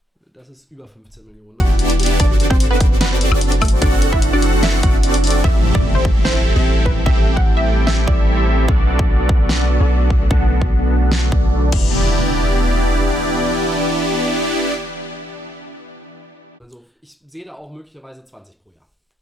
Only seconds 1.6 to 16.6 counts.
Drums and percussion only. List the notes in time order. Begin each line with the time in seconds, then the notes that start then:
1.79 closed hi-hat
1.90 closed hi-hat
2.00 closed hi-hat
2.03 closed hi-hat
2.06 closed hi-hat
2.20 kick, closed hi-hat, ride
2.40 closed hi-hat
2.51 kick
2.60 closed hi-hat
2.80 kick, closed hi-hat
3.01 snare, closed hi-hat, ride
3.21 closed hi-hat
3.32 high woodblock
3.41 closed hi-hat
3.52 closed hi-hat
3.62 kick, closed hi-hat, high woodblock
3.65 closed hi-hat
3.68 closed hi-hat
3.82 kick, closed hi-hat, ride
4.02 closed hi-hat
4.13 kick
4.22 closed hi-hat
4.42 closed hi-hat
4.63 snare, closed hi-hat, ride
4.83 kick, closed hi-hat
5.03 closed hi-hat
5.14 closed hi-hat
5.24 closed hi-hat, open hi-hat
5.30 closed hi-hat
5.44 kick
5.75 kick
6.05 kick
6.25 snare
6.86 kick
7.06 kick
7.37 kick
7.87 snare
8.08 kick
8.68 kick
8.99 kick
9.29 kick
9.49 snare
10.10 kick
10.31 kick
10.62 kick
11.12 snare
11.32 kick
11.72 kick, crash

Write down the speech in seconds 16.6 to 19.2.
Also ich sehe da auch möglicherweise 20 pro Jahr.